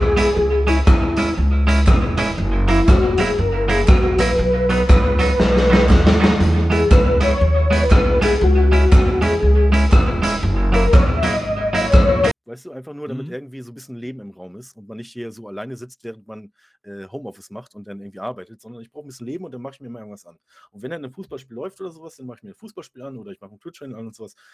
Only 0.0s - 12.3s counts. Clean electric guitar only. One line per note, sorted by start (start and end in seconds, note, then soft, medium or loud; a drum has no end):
0.17 0.28 G#3 medium
0.17 0.28 B3 medium
0.17 0.29 E4 medium
0.67 0.78 G#3 medium
0.67 0.79 C#4 medium
0.67 0.79 E4 medium
1.17 1.29 G#3 medium
1.17 1.29 C#4 medium
1.17 1.29 E4 medium
1.67 1.79 G#3 medium
1.67 1.79 C#4 loud
1.67 1.79 E4 loud
2.18 2.29 G#3 medium
2.18 2.29 C#4 medium
2.18 2.30 E4 medium
2.68 2.79 F#3 medium
2.68 2.80 A#3 medium
2.68 2.80 E4 loud
3.18 3.30 F#3 medium
3.18 3.30 A#3 medium
3.18 3.31 E4 loud
3.68 3.80 F#3 medium
3.68 3.80 A#3 medium
3.68 3.81 E4 loud
4.19 4.30 F#3 medium
4.19 4.31 A#3 medium
4.19 4.31 E4 medium
4.69 4.81 F#3 medium
4.69 4.81 B3 medium
4.69 4.82 D#4 medium
5.19 5.31 F#3 medium
5.19 5.31 B3 medium
5.19 5.32 D#4 medium
5.39 muted clean electric guitar stroke soft
5.70 5.81 F#3 medium
5.70 5.82 B3 medium
5.70 5.82 D#4 medium
6.20 6.31 F#3 medium
6.20 6.32 B3 medium
6.20 6.32 D#4 medium
6.70 6.82 G#3 medium
6.70 6.82 B3 medium
6.70 6.83 E4 medium
7.21 7.32 G#3 medium
7.21 7.33 B3 medium
7.21 7.33 E4 medium
7.71 7.82 G#3 loud
7.71 7.83 B3 medium
7.71 7.83 E4 medium
8.22 8.33 G#3 medium
8.22 8.33 B3 medium
8.22 8.34 E4 medium
8.72 8.83 G#3 medium
8.72 8.83 C#4 medium
8.72 8.84 E4 medium
9.22 9.33 G#3 medium
9.22 9.34 C#4 medium
9.22 9.34 E4 medium
9.72 9.84 G#3 medium
9.72 9.84 C#4 medium
9.72 9.85 E4 loud
10.22 10.34 G#3 medium
10.22 10.34 C#4 medium
10.22 10.35 E4 medium
10.72 10.84 F#3 medium
10.72 10.85 A#3 medium
10.72 10.85 E4 loud
11.23 11.34 F#3 medium
11.23 11.35 A#3 medium
11.23 11.35 E4 medium
11.73 11.85 F#3 medium
11.73 11.85 A#3 medium
11.73 11.86 E4 loud
12.24 12.31 F#3 medium
12.24 12.31 A#3 medium
12.24 12.31 E4 medium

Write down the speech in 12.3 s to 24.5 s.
Weißt du, einfach nur, damit Mhm. irgendwie so ein bisschen Leben im Raum ist und man nicht hier so alleine sitzt, während man äh, Homeoffice macht und dann irgendwie arbeitet, sondern ich brauche ein bisschen Leben und dann mache ich mir mal irgendwas an. Und wenn dann ein Fußballspiel läuft oder sowas, dann mache ich mir ein Fußballspiel an oder ich mache ein Twitch-Channel an und sowas.